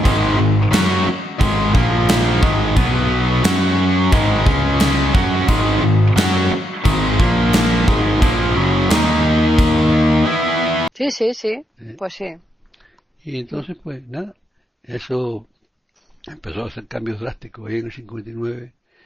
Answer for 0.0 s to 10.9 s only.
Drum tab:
CC |x-x-x-x-|x-x-x-x-|x-x-x-x-|x-x-x---|
SD |--o---o-|--o---o-|--o---o-|--o-----|
BD |o---oo-o|o---oo-o|o---oo-o|o---o---|